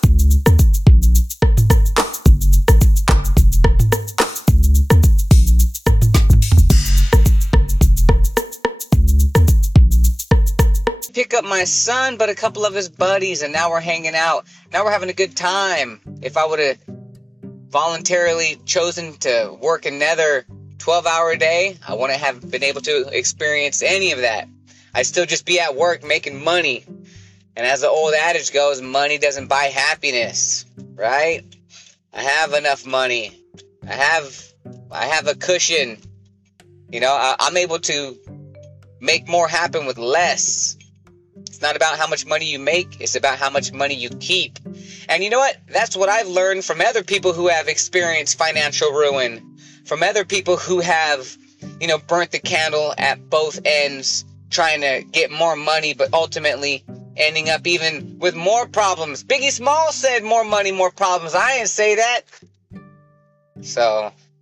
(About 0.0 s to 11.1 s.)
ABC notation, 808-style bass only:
X:1
M:4/4
L:1/16
Q:"Swing 16ths" 1/4=108
K:A#phr
V:1 name="808-style bass" clef=bass
C,,3 D,, z2 A,,,3 z6 z | F,,,3 G,,, z2 F,,,2 =E,,,4 z4 | C,,3 D,, z2 A,,,3 z4 G,,, z E,,, | F,,,3 G,,, z2 F,,,2 =E,,,4 z4 |
C,,3 D,, z2 A,,,3 z6 z |]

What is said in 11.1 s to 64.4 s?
pick up my son, but a couple of his buddies, and now we're hanging out. Now we're having a good time. If I would have voluntarily chosen to work another 12 hour day, I wouldn't have been able to experience any of that. I'd still just be at work making money. And as the old adage goes, money doesn't buy happiness, right? I have enough money. I have I have a cushion. You know, I, I'm able to make more happen with less. It's not about how much money you make, it's about how much money you keep. And you know what? That's what I've learned from other people who have experienced financial ruin, from other people who have, you know, burnt the candle at both ends, trying to get more money, but ultimately ending up even with more problems. Biggie Small said more money, more problems. I didn't say that. So,